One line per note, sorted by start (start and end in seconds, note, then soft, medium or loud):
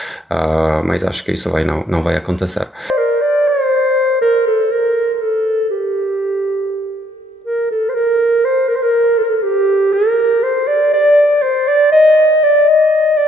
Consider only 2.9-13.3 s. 2.97 3.23 A#4 medium
3.21 3.49 D5 medium
3.48 4.21 C5 loud
4.21 4.44 A#4 loud
4.47 4.73 A4 medium
4.71 5.14 A#4 medium
5.14 5.23 A#4 medium
5.21 5.70 A4 medium
5.70 7.16 G4 medium
7.45 7.68 A#4 medium
7.71 7.90 A4 medium
7.89 7.96 C5 medium
7.95 8.46 A#4 loud
8.45 8.70 C5 medium
8.68 8.77 A#4 medium
8.76 8.84 C5 medium
8.82 9.20 A#4 medium
9.18 9.26 A4 medium
9.24 9.31 A#4 medium
9.30 9.36 A4 medium
9.36 9.44 A4 medium
9.43 9.95 G4 loud
9.93 10.45 A#4 loud
10.43 10.69 C5 medium
10.68 10.93 D5 medium
10.93 11.44 D5 medium
11.42 11.70 C5 medium
11.68 11.92 D5 medium
11.92 12.45 D#5 loud
12.43 12.70 D5 medium
12.68 13.18 D#5 loud
13.17 13.28 D5 medium